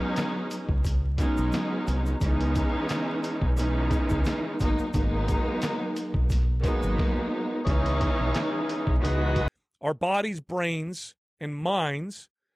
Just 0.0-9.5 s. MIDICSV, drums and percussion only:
0, 0, Header, 1, 2, 480
1, 0, Start_track
1, 0, Tempo, 681818
1, 1557, Time_signature, 4, 2, 24, 8
1, 6675, End_track
2, 0, Start_track
2, 0, Title_t, "Drums"
2, 115, Note_on_c, 9, 42, 96
2, 116, Note_on_c, 9, 82, 69
2, 124, Note_on_c, 9, 38, 121
2, 132, Note_on_c, 9, 40, 95
2, 185, Note_off_c, 9, 42, 0
2, 187, Note_off_c, 9, 82, 0
2, 195, Note_off_c, 9, 38, 0
2, 203, Note_off_c, 9, 40, 0
2, 359, Note_on_c, 9, 82, 56
2, 360, Note_on_c, 9, 42, 74
2, 430, Note_off_c, 9, 42, 0
2, 430, Note_off_c, 9, 82, 0
2, 484, Note_on_c, 9, 36, 94
2, 554, Note_off_c, 9, 36, 0
2, 595, Note_on_c, 9, 82, 72
2, 596, Note_on_c, 9, 36, 88
2, 609, Note_on_c, 9, 42, 93
2, 665, Note_off_c, 9, 82, 0
2, 666, Note_off_c, 9, 36, 0
2, 679, Note_off_c, 9, 42, 0
2, 831, Note_on_c, 9, 36, 93
2, 831, Note_on_c, 9, 42, 77
2, 841, Note_on_c, 9, 82, 50
2, 902, Note_off_c, 9, 36, 0
2, 902, Note_off_c, 9, 42, 0
2, 911, Note_off_c, 9, 82, 0
2, 965, Note_on_c, 9, 82, 57
2, 1035, Note_off_c, 9, 82, 0
2, 1071, Note_on_c, 9, 82, 71
2, 1083, Note_on_c, 9, 38, 100
2, 1083, Note_on_c, 9, 42, 86
2, 1091, Note_on_c, 9, 40, 84
2, 1142, Note_off_c, 9, 82, 0
2, 1153, Note_off_c, 9, 38, 0
2, 1153, Note_off_c, 9, 42, 0
2, 1161, Note_off_c, 9, 40, 0
2, 1318, Note_on_c, 9, 82, 55
2, 1324, Note_on_c, 9, 42, 72
2, 1388, Note_off_c, 9, 82, 0
2, 1394, Note_off_c, 9, 42, 0
2, 1451, Note_on_c, 9, 82, 57
2, 1521, Note_off_c, 9, 82, 0
2, 1555, Note_on_c, 9, 82, 66
2, 1558, Note_on_c, 9, 36, 110
2, 1559, Note_on_c, 9, 42, 81
2, 1626, Note_off_c, 9, 82, 0
2, 1629, Note_off_c, 9, 36, 0
2, 1630, Note_off_c, 9, 42, 0
2, 1694, Note_on_c, 9, 42, 58
2, 1764, Note_off_c, 9, 42, 0
2, 1800, Note_on_c, 9, 42, 71
2, 1800, Note_on_c, 9, 82, 53
2, 1802, Note_on_c, 9, 36, 94
2, 1870, Note_off_c, 9, 42, 0
2, 1870, Note_off_c, 9, 82, 0
2, 1873, Note_off_c, 9, 36, 0
2, 2035, Note_on_c, 9, 82, 70
2, 2036, Note_on_c, 9, 42, 96
2, 2045, Note_on_c, 9, 38, 117
2, 2054, Note_on_c, 9, 40, 94
2, 2106, Note_off_c, 9, 42, 0
2, 2106, Note_off_c, 9, 82, 0
2, 2116, Note_off_c, 9, 38, 0
2, 2124, Note_off_c, 9, 40, 0
2, 2278, Note_on_c, 9, 82, 55
2, 2280, Note_on_c, 9, 42, 71
2, 2348, Note_off_c, 9, 82, 0
2, 2351, Note_off_c, 9, 42, 0
2, 2404, Note_on_c, 9, 36, 97
2, 2474, Note_off_c, 9, 36, 0
2, 2514, Note_on_c, 9, 82, 72
2, 2530, Note_on_c, 9, 42, 94
2, 2584, Note_off_c, 9, 82, 0
2, 2600, Note_off_c, 9, 42, 0
2, 2751, Note_on_c, 9, 36, 94
2, 2751, Note_on_c, 9, 42, 75
2, 2760, Note_on_c, 9, 82, 52
2, 2822, Note_off_c, 9, 36, 0
2, 2822, Note_off_c, 9, 42, 0
2, 2830, Note_off_c, 9, 82, 0
2, 2884, Note_on_c, 9, 82, 57
2, 2895, Note_on_c, 9, 36, 89
2, 2954, Note_off_c, 9, 82, 0
2, 2966, Note_off_c, 9, 36, 0
2, 2990, Note_on_c, 9, 82, 67
2, 3003, Note_on_c, 9, 38, 101
2, 3003, Note_on_c, 9, 42, 90
2, 3011, Note_on_c, 9, 40, 82
2, 3061, Note_off_c, 9, 82, 0
2, 3073, Note_off_c, 9, 38, 0
2, 3073, Note_off_c, 9, 42, 0
2, 3081, Note_off_c, 9, 40, 0
2, 3238, Note_on_c, 9, 82, 54
2, 3242, Note_on_c, 9, 36, 102
2, 3244, Note_on_c, 9, 42, 74
2, 3308, Note_off_c, 9, 82, 0
2, 3312, Note_off_c, 9, 36, 0
2, 3315, Note_off_c, 9, 42, 0
2, 3370, Note_on_c, 9, 82, 54
2, 3440, Note_off_c, 9, 82, 0
2, 3474, Note_on_c, 9, 82, 63
2, 3478, Note_on_c, 9, 36, 113
2, 3479, Note_on_c, 9, 42, 84
2, 3545, Note_off_c, 9, 82, 0
2, 3548, Note_off_c, 9, 36, 0
2, 3550, Note_off_c, 9, 42, 0
2, 3719, Note_on_c, 9, 42, 71
2, 3719, Note_on_c, 9, 82, 52
2, 3722, Note_on_c, 9, 36, 91
2, 3789, Note_off_c, 9, 42, 0
2, 3790, Note_off_c, 9, 82, 0
2, 3792, Note_off_c, 9, 36, 0
2, 3955, Note_on_c, 9, 42, 95
2, 3956, Note_on_c, 9, 82, 69
2, 3964, Note_on_c, 9, 38, 122
2, 3972, Note_on_c, 9, 40, 93
2, 4025, Note_off_c, 9, 42, 0
2, 4026, Note_off_c, 9, 82, 0
2, 4034, Note_off_c, 9, 38, 0
2, 4043, Note_off_c, 9, 40, 0
2, 4198, Note_on_c, 9, 82, 58
2, 4199, Note_on_c, 9, 42, 73
2, 4268, Note_off_c, 9, 82, 0
2, 4270, Note_off_c, 9, 42, 0
2, 4324, Note_on_c, 9, 36, 98
2, 4394, Note_off_c, 9, 36, 0
2, 4434, Note_on_c, 9, 82, 72
2, 4436, Note_on_c, 9, 36, 87
2, 4443, Note_on_c, 9, 38, 38
2, 4449, Note_on_c, 9, 42, 92
2, 4504, Note_off_c, 9, 82, 0
2, 4506, Note_off_c, 9, 36, 0
2, 4514, Note_off_c, 9, 38, 0
2, 4520, Note_off_c, 9, 42, 0
2, 4671, Note_on_c, 9, 36, 95
2, 4671, Note_on_c, 9, 42, 78
2, 4680, Note_on_c, 9, 82, 52
2, 4742, Note_off_c, 9, 36, 0
2, 4742, Note_off_c, 9, 42, 0
2, 4750, Note_off_c, 9, 82, 0
2, 4804, Note_on_c, 9, 82, 59
2, 4875, Note_off_c, 9, 82, 0
2, 4916, Note_on_c, 9, 36, 112
2, 4922, Note_on_c, 9, 38, 93
2, 4987, Note_off_c, 9, 36, 0
2, 4993, Note_off_c, 9, 38, 0
2, 5398, Note_on_c, 9, 36, 116
2, 5399, Note_on_c, 9, 42, 83
2, 5468, Note_off_c, 9, 36, 0
2, 5469, Note_off_c, 9, 42, 0
2, 5533, Note_on_c, 9, 42, 61
2, 5603, Note_off_c, 9, 42, 0
2, 5639, Note_on_c, 9, 42, 75
2, 5642, Note_on_c, 9, 36, 97
2, 5709, Note_off_c, 9, 42, 0
2, 5712, Note_off_c, 9, 36, 0
2, 5875, Note_on_c, 9, 42, 94
2, 5884, Note_on_c, 9, 38, 119
2, 5892, Note_on_c, 9, 40, 98
2, 5945, Note_off_c, 9, 42, 0
2, 5955, Note_off_c, 9, 38, 0
2, 5963, Note_off_c, 9, 40, 0
2, 6120, Note_on_c, 9, 42, 73
2, 6190, Note_off_c, 9, 42, 0
2, 6244, Note_on_c, 9, 36, 98
2, 6314, Note_off_c, 9, 36, 0
2, 6368, Note_on_c, 9, 42, 96
2, 6439, Note_off_c, 9, 42, 0
2, 6590, Note_on_c, 9, 42, 76
2, 6591, Note_on_c, 9, 36, 98
2, 6660, Note_off_c, 9, 42, 0
2, 6661, Note_off_c, 9, 36, 0
2, 6675, End_track
0, 0, End_of_file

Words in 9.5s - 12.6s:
Our bodies, brains, and minds